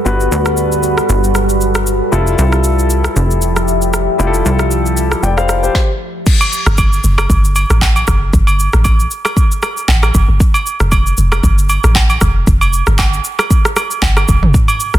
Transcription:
Already playing: G3 F#4 A4 B4
0.05 G1 G3 B3 F#4 B4, shaker
0.20 shaker
0.32 D2, shaker
0.46 cross-stick, shaker
0.57 shaker
0.72 shaker
0.83 shaker
0.98 cross-stick, shaker
1.09 G1, shaker
1.24 shaker
1.35 cross-stick, shaker
1.49 shaker
1.61 shaker
1.75 cross-stick, shaker
1.87 shaker
2.11 F1 F3 G3 E4 F4 G4 A4 E5, shaker
2.27 shaker
2.39 C2, shaker
2.52 cross-stick, shaker
2.64 shaker
2.79 shaker
2.90 shaker
3.04 cross-stick, shaker
3.16 F1, shaker
3.31 shaker
3.42 shaker
3.56 cross-stick, shaker
3.68 shaker
3.82 shaker
3.94 cross-stick, shaker
4.18 F1 G3 E4 F4 G4, shaker
4.27 A4
4.34 shaker
4.46 C2, shaker
4.59 cross-stick, shaker
4.71 shaker
4.86 shaker
4.97 shaker
5.12 cross-stick, shaker
5.23 F1 D5 G5, shaker
5.37 C5 F5, cross-stick, shaker
5.49 cross-stick, shaker
5.63 G4 C5, shaker
5.75 kick, snare
6.27 kick, crash, shaker
6.41 high agogo, shaker
6.53 shaker
6.66 G1, cross-stick, shaker
6.78 kick, high agogo, shaker
6.93 shaker
7.04 F#1, shaker
7.18 cross-stick, high agogo, shaker
7.30 G1, kick, shaker
7.45 shaker
7.56 high agogo, shaker
7.70 A1, cross-stick, shaker
7.81 kick, clap, low woodblock, shaker
7.96 high agogo, shaker
8.08 F#1, kick, cross-stick, shaker
8.33 G1, kick, shaker
8.47 high agogo, shaker
8.60 shaker
8.73 A1, cross-stick, shaker
8.84 kick, high agogo, shaker
9.00 shaker
9.11 shaker
9.25 cross-stick, high agogo, shaker
9.37 kick, shaker
9.52 shaker
9.63 cross-stick, high agogo, shaker
9.77 shaker
9.88 A1, kick, clap, low woodblock, shaker
10.03 cross-stick, high agogo, shaker
10.14 F#1, kick, shaker
10.29 G1
10.40 kick, shaker
10.54 high agogo, shaker
10.66 shaker
10.80 F1, cross-stick, shaker
10.92 kick, high agogo, shaker
11.06 shaker
11.18 F1, shaker
11.32 cross-stick, high agogo, shaker
11.43 G1, kick, shaker
11.58 shaker
11.69 high agogo, shaker
11.84 A1, cross-stick, shaker
11.95 kick, clap, low woodblock, shaker
12.10 high agogo, shaker
12.21 F1, kick, cross-stick, shaker
12.47 F1, kick, shaker
12.61 high agogo, shaker
12.73 shaker
12.87 G1, cross-stick, shaker
12.98 kick, clap, high agogo, low woodblock, shaker
13.13 shaker
13.25 shaker
13.39 cross-stick, high agogo, shaker
13.51 kick, shaker
13.65 cross-stick, shaker
13.76 cross-stick, high agogo, shaker
13.91 shaker
14.02 G1, kick, clap, low woodblock, shaker
14.16 cross-stick, high agogo, shaker
14.28 F1, kick, shaker
14.43 G1, mid tom
14.54 kick, shaker
14.68 high agogo, shaker
14.80 shaker
14.94 G1, cross-stick, shaker

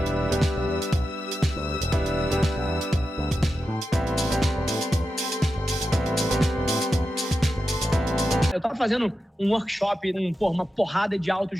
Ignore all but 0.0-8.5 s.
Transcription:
Already playing: E1 G3 B3 D4 E4 G4 E5 E6
0.06 closed hi-hat
0.30 E1 G3 B3 D4 G4, closed hi-hat
0.42 kick, snare, closed hi-hat
0.56 B1
0.68 E2
0.82 closed hi-hat
0.93 B1, kick, closed hi-hat
1.31 closed hi-hat
1.42 kick, snare, closed hi-hat
1.56 D2
1.81 E1, closed hi-hat
1.92 E1 G3 B3 D4 E4, kick, closed hi-hat
2.06 closed hi-hat
2.30 E1 G3 B3 D4 G4, closed hi-hat
2.43 kick, snare, closed hi-hat
2.56 B1
2.68 E2
2.81 closed hi-hat
2.93 B1, kick, closed hi-hat
3.18 D2
3.31 E1, kick, closed hi-hat
3.43 kick, snare, closed hi-hat
3.68 A2 A4 G5 C6
3.82 closed hi-hat
3.92 A1 G3 B3 C4 E4, kick, closed hi-hat, shaker
4.07 closed hi-hat
4.18 open hi-hat, shaker
4.30 A1 G3 B3 C4 G4, closed hi-hat, shaker
4.42 kick, snare, closed hi-hat, shaker
4.56 E1
4.68 A2, open hi-hat, shaker
4.81 closed hi-hat, shaker
4.92 E2, kick, closed hi-hat, shaker
5.18 open hi-hat, shaker
5.32 closed hi-hat, shaker
5.42 kick, snare, closed hi-hat, shaker
5.56 G1
5.68 open hi-hat, shaker
5.81 A1, closed hi-hat, shaker
5.92 A1 G3 B3 C4 E4, kick, closed hi-hat, shaker
6.06 closed hi-hat
6.17 open hi-hat, shaker
6.30 A1 G3 B3 C4 G4, closed hi-hat, shaker
6.41 kick, snare, closed hi-hat, shaker
6.56 E1
6.68 A2, open hi-hat, shaker
6.81 closed hi-hat, shaker
6.92 E2, kick, closed hi-hat, shaker
7.17 open hi-hat, shaker
7.31 kick, closed hi-hat, shaker
7.42 kick, snare, closed hi-hat, shaker
7.56 G1
7.68 A5, open hi-hat, shaker
7.81 A1, closed hi-hat, shaker
7.92 A1 G3 B3 C4 E4, kick, closed hi-hat, shaker
8.07 closed hi-hat
8.18 open hi-hat, shaker
8.30 A1 G3 B3 C4 G4, closed hi-hat, shaker
8.42 kick, snare, closed hi-hat, shaker

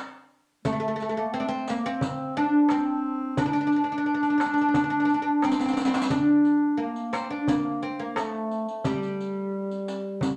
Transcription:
0.65 A3, riq, darbuka dum
0.73 A3
0.80 A3
0.88 A3
0.96 A3
1.00 A3, riq
1.09 A3
1.17 A3 A#3
1.33 C4
1.40 D4
1.48 C4, darbuka ka
1.68 A#3, riq
1.73 A#3 C4
1.84 C4, darbuka ka
2.01 riq, darbuka dum
2.18 darbuka ka
2.35 D4, darbuka ka
2.64 D4
2.69 C4, riq, darbuka tek
3.37 D4, riq, darbuka dum
3.46 D4 D#4
3.52 D4, riq
3.61 D4
3.67 D4
3.72 riq, darbuka ka
3.76 D4
3.84 D4
3.92 D4
3.98 D4
4.06 D4
4.14 D4
4.23 D4, riq, darbuka ka
4.30 D4
4.38 D4, riq, darbuka tek
4.46 D4
4.54 D4, darbuka ka
4.58 D4, riq
4.69 D4
4.74 D4, riq, darbuka dum
4.84 D4
4.90 D4, darbuka ka
5.00 D4
5.05 D4, riq, darbuka ka
5.14 D4
5.22 D4
5.42 C4, riq, darbuka tek
5.51 C4, riq
5.59 C4, riq, darbuka ka
5.66 C4, riq
5.73 C4, riq, darbuka ka
5.82 C4, riq
5.87 C4
5.94 C4, riq, darbuka ka
6.02 riq
6.10 D4, riq, darbuka dum
6.45 riq
6.77 A#3
6.96 riq
7.13 C4, riq, darbuka tek
7.31 D4
7.48 A#3, riq, darbuka dum
7.65 darbuka ka
7.82 C4, darbuka ka
8.00 A#3
8.16 A3, riq, darbuka tek
8.34 darbuka ka
8.51 riq, darbuka ka
8.68 A3, riq
8.84 G3, riq, darbuka dum
9.03 riq
9.21 riq
9.71 riq
9.88 riq
10.21 riq, darbuka dum

